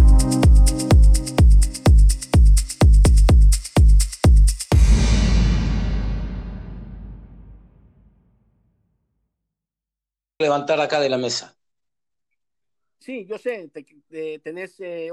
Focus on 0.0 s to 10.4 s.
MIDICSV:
0, 0, Header, 1, 4, 480
1, 0, Start_track
1, 0, Key_signature, -3, "minor"
1, 0, Tempo, 476190
1, 914, Time_signature, 4, 2, 24, 8
1, 10483, End_track
2, 0, Start_track
2, 0, Title_t, "Analog synth pad"
2, 0, Program_c, 0, 89
2, 0, Note_on_c, 0, 48, 85
2, 0, Note_on_c, 0, 55, 71
2, 0, Note_on_c, 0, 60, 75
2, 0, Note_on_c, 0, 63, 93
2, 877, Note_off_c, 0, 48, 0
2, 877, Note_off_c, 0, 55, 0
2, 877, Note_off_c, 0, 63, 0
2, 896, Note_off_c, 0, 60, 0
2, 10483, End_track
3, 0, Start_track
3, 0, Title_t, "Impact"
3, 0, Program_c, 1, 103
3, 4754, Note_on_c, 1, 60, 61
3, 8515, Note_off_c, 1, 60, 0
3, 10483, End_track
4, 0, Start_track
4, 0, Title_t, "Drums"
4, 79, Note_on_c, 9, 82, 22
4, 180, Note_off_c, 9, 82, 0
4, 197, Note_on_c, 9, 82, 78
4, 298, Note_off_c, 9, 82, 0
4, 319, Note_on_c, 9, 82, 34
4, 420, Note_off_c, 9, 82, 0
4, 435, Note_on_c, 9, 36, 112
4, 437, Note_on_c, 9, 82, 48
4, 536, Note_off_c, 9, 36, 0
4, 538, Note_off_c, 9, 82, 0
4, 560, Note_on_c, 9, 82, 23
4, 660, Note_off_c, 9, 82, 0
4, 677, Note_on_c, 9, 82, 80
4, 778, Note_off_c, 9, 82, 0
4, 800, Note_on_c, 9, 82, 34
4, 900, Note_off_c, 9, 82, 0
4, 915, Note_on_c, 9, 36, 107
4, 917, Note_on_c, 9, 82, 47
4, 1016, Note_off_c, 9, 36, 0
4, 1017, Note_off_c, 9, 82, 0
4, 1039, Note_on_c, 9, 82, 22
4, 1140, Note_off_c, 9, 82, 0
4, 1156, Note_on_c, 9, 82, 77
4, 1257, Note_off_c, 9, 82, 0
4, 1279, Note_on_c, 9, 82, 35
4, 1379, Note_off_c, 9, 82, 0
4, 1395, Note_on_c, 9, 36, 114
4, 1396, Note_on_c, 9, 82, 45
4, 1495, Note_off_c, 9, 36, 0
4, 1497, Note_off_c, 9, 82, 0
4, 1518, Note_on_c, 9, 82, 22
4, 1619, Note_off_c, 9, 82, 0
4, 1636, Note_on_c, 9, 82, 79
4, 1737, Note_off_c, 9, 82, 0
4, 1759, Note_on_c, 9, 82, 32
4, 1860, Note_off_c, 9, 82, 0
4, 1874, Note_on_c, 9, 36, 107
4, 1876, Note_on_c, 9, 82, 44
4, 1975, Note_off_c, 9, 36, 0
4, 1977, Note_off_c, 9, 82, 0
4, 1997, Note_on_c, 9, 82, 22
4, 2098, Note_off_c, 9, 82, 0
4, 2116, Note_on_c, 9, 82, 77
4, 2217, Note_off_c, 9, 82, 0
4, 2237, Note_on_c, 9, 82, 34
4, 2338, Note_off_c, 9, 82, 0
4, 2355, Note_on_c, 9, 36, 113
4, 2355, Note_on_c, 9, 82, 47
4, 2455, Note_off_c, 9, 36, 0
4, 2456, Note_off_c, 9, 82, 0
4, 2477, Note_on_c, 9, 82, 23
4, 2578, Note_off_c, 9, 82, 0
4, 2595, Note_on_c, 9, 82, 76
4, 2696, Note_off_c, 9, 82, 0
4, 2717, Note_on_c, 9, 82, 34
4, 2817, Note_off_c, 9, 82, 0
4, 2835, Note_on_c, 9, 36, 107
4, 2835, Note_on_c, 9, 82, 42
4, 2936, Note_off_c, 9, 36, 0
4, 2936, Note_off_c, 9, 82, 0
4, 2957, Note_on_c, 9, 82, 22
4, 3058, Note_off_c, 9, 82, 0
4, 3075, Note_on_c, 9, 36, 56
4, 3075, Note_on_c, 9, 82, 77
4, 3176, Note_off_c, 9, 36, 0
4, 3176, Note_off_c, 9, 82, 0
4, 3198, Note_on_c, 9, 82, 33
4, 3298, Note_off_c, 9, 82, 0
4, 3315, Note_on_c, 9, 36, 111
4, 3316, Note_on_c, 9, 82, 45
4, 3416, Note_off_c, 9, 36, 0
4, 3416, Note_off_c, 9, 82, 0
4, 3438, Note_on_c, 9, 82, 21
4, 3539, Note_off_c, 9, 82, 0
4, 3556, Note_on_c, 9, 82, 76
4, 3657, Note_off_c, 9, 82, 0
4, 3678, Note_on_c, 9, 82, 30
4, 3779, Note_off_c, 9, 82, 0
4, 3795, Note_on_c, 9, 36, 109
4, 3797, Note_on_c, 9, 82, 45
4, 3896, Note_off_c, 9, 36, 0
4, 3898, Note_off_c, 9, 82, 0
4, 3919, Note_on_c, 9, 82, 22
4, 4020, Note_off_c, 9, 82, 0
4, 4036, Note_on_c, 9, 82, 79
4, 4137, Note_off_c, 9, 82, 0
4, 4158, Note_on_c, 9, 82, 32
4, 4259, Note_off_c, 9, 82, 0
4, 4275, Note_on_c, 9, 36, 109
4, 4276, Note_on_c, 9, 82, 47
4, 4375, Note_off_c, 9, 36, 0
4, 4377, Note_off_c, 9, 82, 0
4, 4398, Note_on_c, 9, 82, 22
4, 4499, Note_off_c, 9, 82, 0
4, 4516, Note_on_c, 9, 82, 75
4, 4617, Note_off_c, 9, 82, 0
4, 4638, Note_on_c, 9, 82, 33
4, 4739, Note_off_c, 9, 82, 0
4, 4754, Note_on_c, 9, 36, 105
4, 4755, Note_on_c, 9, 49, 80
4, 4855, Note_off_c, 9, 36, 0
4, 4855, Note_off_c, 9, 49, 0
4, 10483, End_track
0, 0, End_of_file